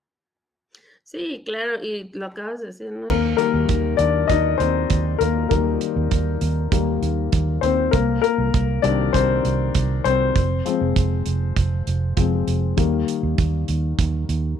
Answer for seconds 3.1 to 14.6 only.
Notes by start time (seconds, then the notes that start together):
Already playing: A#4
3.10 D#2 A#3
3.37 D#3 G3 A#3 A#4, closed hi-hat
3.54 D#2
3.69 D#2, kick, closed hi-hat
3.97 D#2 D4 D5, closed hi-hat
4.27 D#2 D#4 D#5, kick, closed hi-hat
4.58 D#2 C4 C5, closed hi-hat
4.90 D#2, kick, closed hi-hat
5.19 D#2 A#3 A#4, closed hi-hat
5.49 D#2 D#3 G3 A#3 A#4, kick, closed hi-hat
5.81 closed hi-hat
5.96 D#2
6.11 D#2, kick, closed hi-hat
6.41 D#2, closed hi-hat
6.72 D#2 D#3 G3 A#3, kick, closed hi-hat
7.02 D#2, closed hi-hat
7.32 D#2, kick, closed hi-hat
7.61 D#2 C4 C5, closed hi-hat
7.91 C2 A#3 A#4, kick, closed hi-hat
8.22 A#3 A#4, closed hi-hat
8.38 C2
8.54 C2, kick, closed hi-hat
8.82 C2 D#3 G3 C4 D4 D5, closed hi-hat
9.13 C2 C4 C5, kick, closed hi-hat
9.45 C2, closed hi-hat
9.75 C2, kick, closed hi-hat
10.04 C2 C4 C5, closed hi-hat
10.36 F1, kick, closed hi-hat
10.65 F3 G#3 C4, closed hi-hat
10.81 F1
10.96 F1, kick, closed hi-hat
11.26 F1, closed hi-hat
11.56 F1, kick, closed hi-hat
11.87 F1, closed hi-hat
12.16 F1 F3 G#3 C4, kick, closed hi-hat
12.48 F1, closed hi-hat
12.77 D#2 D#3 G3 A#3, kick, closed hi-hat
13.08 closed hi-hat
13.23 D#2
13.38 D#2, kick, closed hi-hat
13.68 D#2, closed hi-hat
13.99 D#2, kick, closed hi-hat
14.29 D#2, closed hi-hat